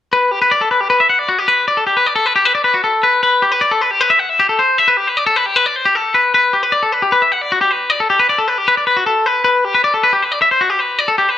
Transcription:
0.13 B4
0.31 G4
0.42 B4
0.51 D5
0.61 A4
0.71 B4
0.81 G4
0.90 B4
1.00 E5
1.09 F#5
1.19 D5
1.29 F#4
1.39 G4
1.48 B4
1.68 D5
1.77 A4
1.87 G4
1.97 B4
2.06 D5
2.16 A4
2.26 B4
2.36 G4
2.45 B4
2.55 D5
2.64 B4
2.74 F#4
2.84 A4
3.03 B4
3.23 B4
3.42 G4
3.52 B4
3.61 D5
3.71 A4
3.81 B4
3.91 G4
4.01 B4
4.10 E5
4.19 F#5
4.29 E5
4.40 G4
4.49 A4
4.59 C5
4.78 E5
4.88 B4
4.97 G4
5.07 B4
5.17 D5
5.27 A4
5.36 B4
5.46 G4
5.56 B4
5.66 D5
5.76 C5
5.85 G4
5.95 A4
6.14 B4
6.34 B4
6.53 G4
6.63 B4
6.72 D5
6.83 A4
6.92 B4
7.02 G4
7.12 B4
7.22 E5
7.32 F#5
7.42 D5
7.52 F#4
7.61 G4
7.71 B4
7.90 D5
8.00 A4
8.10 G4
8.20 B4
8.29 D5
8.38 A4
8.48 B4
8.58 G4
8.68 B4
8.77 D5
8.87 B4
8.97 F#4
9.06 A4
9.26 B4
9.44 B4
9.65 G4
9.75 B4
9.84 D5
9.94 A4
10.03 B4
10.13 G4
10.22 B4
10.32 D5
10.42 E5
10.51 C5
10.61 F#4
10.70 G4
10.79 B4
10.99 D5
11.08 A4
11.18 G4
11.29 B4

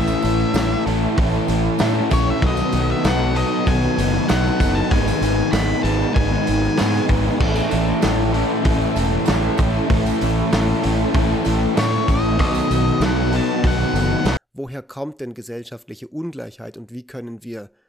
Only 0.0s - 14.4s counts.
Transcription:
Already playing: A1 A2 E3 A3 C#4 E4 A4 E5
0.07 tambourine
0.22 A1 C#4 E4 A4, open hi-hat, tambourine
0.27 A3
0.39 tambourine
0.54 A1 A3 C#4, snare, open hi-hat, tambourine
0.58 E4 A4
0.86 A1 A2 E3 A3 C#4 E4 A4, open hi-hat, tambourine
1.17 A1 A2 E3 A3 C#4 E4 A4, kick, open hi-hat, tambourine
1.33 tambourine
1.48 A1 A3 C#4 E4 A4, open hi-hat, tambourine
1.79 A2 E3 A3 C#4 E4, snare, open hi-hat, tambourine
1.83 A4
2.10 A#1 A3 C#4 E4 A4 C#5, kick, open hi-hat, tambourine
2.30 E5
2.42 B1 B2 D#3 F#3 B3 D#4 A4, kick, open hi-hat
2.46 D#5
2.57 tambourine
2.72 B1 B3 D#4 A4, open hi-hat, tambourine
2.77 F#3
2.89 E5, tambourine
3.04 B1 F#3 B3 D#4 A4 F#5, snare, open hi-hat, tambourine
3.35 B2 F#3 B3 D#4 A4 D#5, open hi-hat, tambourine
3.66 B1 B2 D#3 F#3 B3 D#4 A4 G#5, kick, open hi-hat, tambourine
3.83 tambourine
3.97 F#1 F#3 B3 D#4 A4, open hi-hat, tambourine
4.28 B1 B2 F#3 B3 D#4 F#5, snare, open hi-hat, tambourine
4.32 A4
4.46 tambourine
4.60 F#1 F#3 B3 D#4 A4, kick, open hi-hat, tambourine
4.75 A5, tambourine
4.89 G#1 G#2 D#3 G#3 B3 D#4 G#4 B4 G#5, kick, open hi-hat, tambourine
5.08 tambourine
5.21 G#1 G#3 B3 D#4 G#4 B4, open hi-hat, tambourine
5.39 tambourine
5.52 G#1 G#3 B3 D#4 G#4 B4 B5, snare, open hi-hat, tambourine
5.83 G#1 G#2 D#3 G#3 B3 D#4 G#4 B4 A5, open hi-hat, tambourine
6.01 tambourine
6.14 G#1 G#2 D#3 G#3 B3 D#4 G#4 B4 G#5, kick, open hi-hat, tambourine
6.44 G#3 B3 D#4 G#4 B4, open hi-hat, tambourine
6.49 G#1
6.64 tambourine
6.77 G#2 D#3 G#3 B3 D#4 G#4 B4, snare, open hi-hat, tambourine
6.81 G#2
6.94 tambourine
7.07 G#1 G#3 B3 D#4 G#4 B4, kick, open hi-hat
7.26 tambourine
7.39 A1 A2 E3 A3 C#4 E4 A4, kick, crash
7.56 tambourine
7.69 A1 A3 C#4 E4 A4, open hi-hat, tambourine
7.87 tambourine
8.00 A1 A3 C#4 E4 A4, snare, open hi-hat, tambourine
8.31 E3 A3 C#4 E4 A4, open hi-hat
8.36 A2
8.62 A1 A2 E3 A3 C#4 E4 A4, kick, open hi-hat, tambourine
8.81 tambourine
8.94 E1 A3 C#4 E4 A4, open hi-hat, tambourine
9.25 A1 A2 E3 A3 C#4 E4 A4, snare, open hi-hat, tambourine
9.42 tambourine
9.57 A1 C#4 E4 A4, kick, open hi-hat, tambourine
9.61 A3
9.74 tambourine
9.88 A1 A2 E3 A3 C#4 E4 A4, kick, open hi-hat
10.06 tambourine
10.19 A1 A3 C#4 E4 A4, open hi-hat, tambourine
10.37 tambourine
10.50 A1 A3 C#4 E4 A4, snare, open hi-hat, tambourine
10.81 A1 E3 A3 C#4 E4 A4, open hi-hat, tambourine
10.86 A2
11.13 A1 A2 E3 A3 C#4 E4 A4, kick, open hi-hat, tambourine
11.31 tambourine
11.44 A1 A3 C#4 E4 A4, open hi-hat, tambourine
11.75 A2 E3 A3 C#4 E4 A4 C#5, snare, open hi-hat, tambourine
12.06 A1 A3 C#4 E4 A4, kick, open hi-hat, tambourine
12.11 D#5
12.24 tambourine
12.38 B1 B2 D#3 F#3 B3 D#4 A4, kick, open hi-hat
12.55 tambourine
12.70 B1 F#3 B3 D#4 A4, open hi-hat, tambourine
12.87 tambourine
13.00 B1 F#3 B3 D#4 A4, snare, open hi-hat, tambourine
13.05 F#5
13.31 B2 F#3 B3 D#4 A4, open hi-hat, tambourine
13.36 A5
13.62 B1 B2 D#3 F#3 B3 D#4 A4, kick, open hi-hat, tambourine
13.67 F#5
13.81 tambourine
13.93 F#1 F#3 B3 D#4 A4, open hi-hat, tambourine
14.24 B1 B2 F#3 B3 D#4 A4, snare, open hi-hat, tambourine

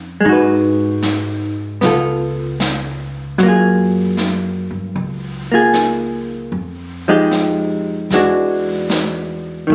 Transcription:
Already playing: F2 A#3 C#4 G#4 C5
0.20 G#3, brush sweep
0.25 G#2 D#4
0.29 F#4 B4
1.02 snare, hi-hat pedal
1.81 C#2 B3 F4, brush sweep, snare
1.86 A4
2.60 snare, hi-hat pedal
3.38 F#2 F#3, brush sweep, snare
3.43 A#3 F4
3.48 G#4
4.17 snare, hi-hat pedal
4.71 G2
4.96 C#2, brush sweep
5.52 A#3 F4 G#4
5.73 snare, hi-hat pedal
6.52 F2, brush sweep
7.08 F3 G#3 D#4 G4
7.31 snare, hi-hat pedal
8.10 E2 E3 G#3 D4 F#4, brush sweep, snare
8.90 snare, hi-hat pedal
9.67 D#2 D#3, brush sweep

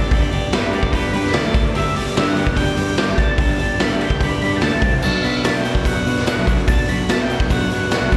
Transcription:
Already playing: G3 B3 D4 G4 D5
0.11 G1 G3 B3 D4 G4, kick, open hi-hat
0.21 D5
0.32 G3 B3 D4 G4, open hi-hat
0.53 G2 G3 B3 D4 G4 B4, snare, open hi-hat
0.73 G3 B3 D4 G4 D5, open hi-hat
0.83 G1, kick
0.92 G3 B3 D4 G4 B4, kick, open hi-hat
1.13 G2 G3 B3 D4 G4 B4, open hi-hat
1.25 snare
1.33 D2 D3 A3 D4 A4 D5, snare, open hi-hat
1.46 D2
1.53 D2 D3 A3 D4 A4, kick, open hi-hat
1.74 G1 G2 D3 G3 B3 D4 G4 E5, open hi-hat
1.95 G2 D3 G3 B3 D4 G4 D5, open hi-hat
2.15 G2 D3 G3 B3 D4 G4 E5, snare, open hi-hat
2.27 F#5
2.36 G2 D3 G3 B3 D4 G4, open hi-hat
2.47 G1, kick
2.55 G2 D3 G3 B3 D4 G4 G5, kick, open hi-hat
2.77 G2 D3 G3 B3 D4 G4, open hi-hat
2.97 G2 D3 G3 B3 D4 G4, snare, open hi-hat
3.09 G1
3.17 G2 D3 G3 B3 D4 G4 A5, kick, open hi-hat
3.38 G1 G2 D3 G3 B3 D4 G4, kick, open hi-hat
3.51 A5
3.59 G2 D3 G3 B3 D4 G4, open hi-hat
3.80 G2 D3 G3 B3 D4 G4 B5, snare, open hi-hat
4.01 G2 D3 G3 B3 D4 G4 G5, open hi-hat
4.10 G1, kick
4.21 G2 D3 G3 B3 D4 G4 B5, kick, open hi-hat
4.42 G2 D3 G3 B3 D4 G4 B5, open hi-hat
4.56 G5
4.61 D2 D3 A3 D4 A4 A5, snare, open hi-hat
4.73 D2
4.82 C2 C3 G3 C4 G4, kick, open hi-hat
5.02 B1 B2 F#3 B3 D4 F#4 A5, crash, shaker
5.23 B2 F#3 B3 D4 F#4 B5, open hi-hat, shaker
5.44 B2 F#3 B3 D4 F#4 A5, snare, open hi-hat, shaker
5.56 G5
5.65 B2 F#3 B3 D4 F#4, open hi-hat, shaker
5.75 B1, kick, shaker
5.85 B2 F#3 B3 D4 F#4 F#5, kick, open hi-hat, shaker
6.06 B2 F#3 B3 D4 F#4, open hi-hat, shaker
6.17 snare
6.26 B2 F#3 B3 D4 F#4, snare, open hi-hat, shaker
6.38 B1
6.47 B2 F#3 B3 D4 F#4, kick, open hi-hat, shaker
6.68 B1 B2 F#3 B3 D4 F#4 A5, kick, open hi-hat, shaker
6.89 B2 F#3 B3 D4 F#4 B5, open hi-hat, shaker
7.09 B2 F#3 B3 D4 F#4 A5, snare, open hi-hat, shaker
7.22 G5
7.30 B2 F#3 B3 D4 F#4, open hi-hat, shaker
7.40 B1, kick, shaker
7.50 B2 F#3 B3 D4 F#4 F#5, kick, open hi-hat, shaker
7.70 B2 F#3 B3 D4 F#4, open hi-hat, shaker
7.91 B2 F#3 B3, snare, open hi-hat, shaker
7.95 D4 F#4
8.02 B1
8.12 B2, kick, open hi-hat, shaker

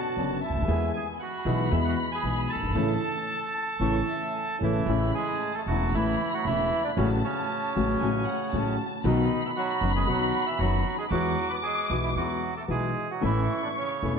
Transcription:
Already playing: F#4 F#5 A5
0.17 F#1 F#2 D3 B3 C#4 D4 F#4
0.41 E4 E5
0.50 C#2
0.55 D2
0.61 D#2
0.67 E2 E3 G#3 B3 E4 G#4 G#5
0.93 G#4 G#5
1.20 F#4 F#5 B5
1.45 B1 B2 E3 G#3 B3 E4 G#4
1.71 E2 E3 G#3 B3 E4 G#4 E5
1.84 F#4 F#5
2.12 G#4 G#5
2.23 B1 B2 E3 G#3 B3 E4 G#4
2.50 A4 A5
2.55 F#1
2.62 G1
2.69 G#1
2.74 A1 C#3 E3 A3 C#4 E4 A4 C#5 A5
3.80 A1 C#3 E3 A3 C#4 E4 A4 C#5 C#6
4.08 E5
4.33 G#5
4.59 A1 C#3 A3 C#4 E4 A4 C#5 A5
4.63 E3 E4
4.86 A1 A2 C#3 E3 A3 C#4 E4 B5
5.15 G#3 G#4
5.40 A5
5.54 A3 A4
5.66 E1 E2 C#3 F#3 A3 C#4 E4 F#4
5.70 E3 E4
5.92 A1 A2 C#3 E3 A3 C#4 E4 B5
5.97 E3
6.34 F#3 F#4
6.45 E1 E2 C#3 E3 A3 C#4 E4
6.49 E3
6.84 D3 D4
6.96 A1 A2 C#3 F#3 A3 C#4 F#4 A5
7.24 C#3 C#4
7.75 A1 A2 C#3 F#3 A3 C#4 F#4
8.00 A1 A2 C#3 F#3 A3 C#4 F#4 G#5
8.26 F#5
8.52 A1 A2 C#3 F#3 A3 C#4 F#4 A5
9.03 B1 B2 D#3 F#3 B3 D#4 F#4 B5
9.08 D#3
9.45 E3 E4
9.56 F#3 F#4
9.81 F#1 F#2 D#3 F#3 B3 D#4 F#4
9.96 G#3 G#4
10.06 B1 B2 D#3 F#3 B3 D#4 F#4
10.46 E3 E4
10.59 F#1 F#2 D#3 F#3 B3 D#4 F#4
10.98 G#3 G#4
11.11 E2 E3 F#3 G#3 B3 E4 F#4 D6
11.50 B3 B4
11.63 G#3 G#4
11.89 B1 B2 E3 G#3 B3 E4 F#4
12.04 E3 E4
12.16 E2 E3 G#3 B3 E4 F#4
12.20 F#3
12.57 A3 A4
12.68 B1 B2 E3 G#3 B3 E4 F#4 G#4
12.73 G#3
13.11 F#3 F#4
13.21 A1 A2 E3 A3 C#4 E4 A4 C#6
13.26 E3
13.63 D3 D4
13.77 C#3 C#4
14.02 E1 E2 E3 A3 C#4 E4 A4

